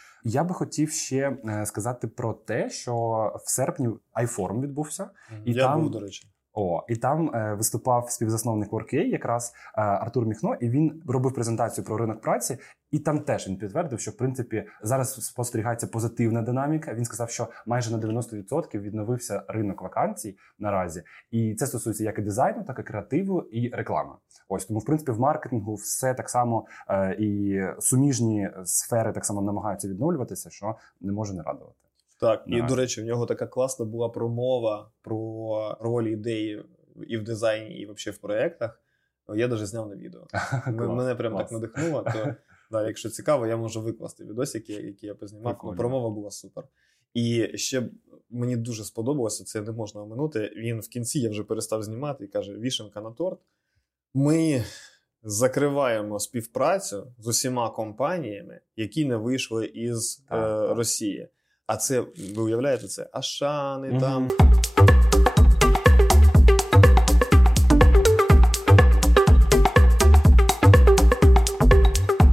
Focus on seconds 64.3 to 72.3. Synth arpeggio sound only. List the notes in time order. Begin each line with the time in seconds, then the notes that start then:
64.77 G4
65.12 G4
65.61 G4
65.99 G4
66.48 G4
66.83 G4
67.32 G4
67.70 D4
67.95 G4
68.05 A4
68.19 G4
68.30 G4
68.68 G4
69.17 G4
69.52 G4
70.00 G4
70.39 G4
70.87 G4
71.22 G4
71.71 G4
72.09 G4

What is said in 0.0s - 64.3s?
я би хотів ще е, сказати про те, що в серпні iForum відбувся. І я там- був, до речі. О, і там е, виступав співзасновник WorkUA, якраз е, Артур Міхно, і він робив презентацію про ринок праці. І там теж він підтвердив, що в принципі зараз спостерігається позитивна динаміка. Він сказав, що майже на 90% відновився ринок вакансій наразі, і це стосується як і дизайну, так і креативу і реклами. Ось тому, в принципі, в маркетингу все так само е, і суміжні сфери так само намагаються відновлюватися, що не може не радувати. Так, і до речі, в нього така класна була промова про роль ідеї і в дизайні, і взагалі в проєктах. Я навіть зняв на відео. Мене прям так надихнуло. То да, якщо цікаво, я можу викласти відосики, які я познімав. Промова була супер. І ще мені дуже сподобалося, це не можна оминути. Він в кінці я вже перестав знімати і каже: вішенка на торт. Ми закриваємо співпрацю з усіма компаніями, які не вийшли із Так, е, так. Росії. А це, ви уявляєте, це Ашани, там Мгм.